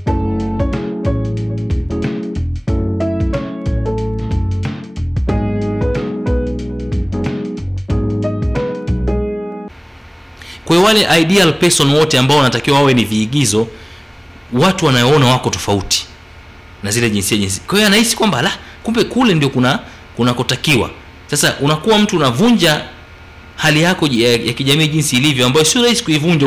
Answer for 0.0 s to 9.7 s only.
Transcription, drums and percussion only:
0.07 kick, closed hi-hat
0.40 closed hi-hat
0.59 kick, closed hi-hat
0.73 cross-stick, snare, closed hi-hat
1.05 kick, closed hi-hat
1.25 closed hi-hat
1.37 closed hi-hat
1.58 closed hi-hat
1.70 kick, closed hi-hat
1.90 closed hi-hat
2.02 cross-stick, snare, closed hi-hat
2.23 closed hi-hat
2.35 closed hi-hat
2.56 closed hi-hat
2.68 kick, closed hi-hat
3.01 closed hi-hat
3.20 kick, closed hi-hat
3.34 cross-stick, snare, closed hi-hat
3.66 kick, closed hi-hat
3.86 closed hi-hat
3.98 closed hi-hat
4.19 snare, closed hi-hat
4.31 kick, closed hi-hat
4.51 closed hi-hat
4.63 cross-stick, snare, closed hi-hat
4.84 closed hi-hat
4.96 closed hi-hat
5.16 kick, closed hi-hat
5.29 kick, closed hi-hat
5.61 closed hi-hat
5.81 kick, closed hi-hat
5.95 cross-stick, snare, closed hi-hat
6.27 kick, closed hi-hat
6.47 closed hi-hat
6.59 closed hi-hat
6.80 closed hi-hat
6.92 kick, closed hi-hat
7.12 closed hi-hat
7.24 cross-stick, snare, closed hi-hat
7.45 closed hi-hat
7.57 closed hi-hat
7.78 closed hi-hat
7.90 kick, closed hi-hat
8.10 closed hi-hat
8.22 closed hi-hat
8.42 kick, closed hi-hat
8.55 cross-stick, snare, closed hi-hat
8.75 closed hi-hat
8.88 kick, closed hi-hat
9.08 closed hi-hat

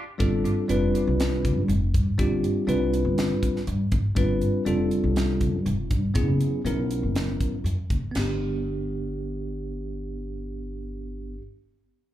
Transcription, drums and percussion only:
0.20 kick, closed hi-hat
0.45 closed hi-hat
0.69 closed hi-hat
0.95 closed hi-hat
1.20 snare, closed hi-hat
1.45 kick, closed hi-hat
1.69 closed hi-hat
1.94 kick, closed hi-hat
2.19 kick, closed hi-hat
2.44 closed hi-hat
2.69 closed hi-hat
2.94 closed hi-hat
3.18 snare, closed hi-hat
3.43 kick, closed hi-hat
3.56 snare
3.67 closed hi-hat
3.92 kick, closed hi-hat
4.16 kick, closed hi-hat
4.41 closed hi-hat
4.66 closed hi-hat
4.91 closed hi-hat
5.16 snare, closed hi-hat
5.41 kick, closed hi-hat
5.66 closed hi-hat
5.91 kick, closed hi-hat
6.15 kick, closed hi-hat
6.41 closed hi-hat
6.66 closed hi-hat
6.91 closed hi-hat
7.16 snare, closed hi-hat
7.40 kick, closed hi-hat
7.66 closed hi-hat
7.90 kick, closed hi-hat
8.15 snare, splash

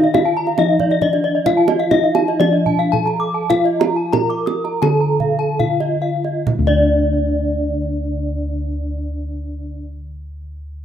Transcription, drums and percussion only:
0.04 kendang slap
0.14 kendang high, kendang low
0.47 kendang slap
0.58 kendang high
0.80 kendang low
0.91 kendang slap
1.02 kendang low
1.13 kendang slap
1.46 kendang low
1.68 kendang high
1.80 kendang slap
1.91 kendang high, kendang low
2.15 kendang high
2.28 kendang slap
2.41 kendang high
2.66 kendang low
2.80 kendang slap
2.93 kendang low
3.07 kendang slap
3.50 kendang low
3.66 kendang slap
3.81 kendang high
4.13 kendang high, kendang low
4.30 kendang slap
4.47 kendang high
4.65 kendang slap
4.82 kendang high
5.20 kendang low
5.60 kendang low
5.80 kendang slap
6.24 kendang slap
6.47 kendang low

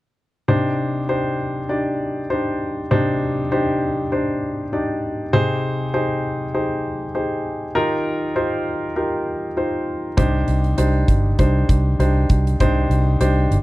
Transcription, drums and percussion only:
10.18 kick, closed hi-hat
10.48 closed hi-hat
10.64 closed hi-hat
10.78 closed hi-hat
11.08 kick, closed hi-hat
11.39 kick, closed hi-hat
11.69 kick, closed hi-hat
12.00 closed hi-hat
12.29 kick, closed hi-hat
12.47 closed hi-hat
12.60 kick, closed hi-hat
12.91 closed hi-hat
13.21 closed hi-hat
13.52 closed hi-hat

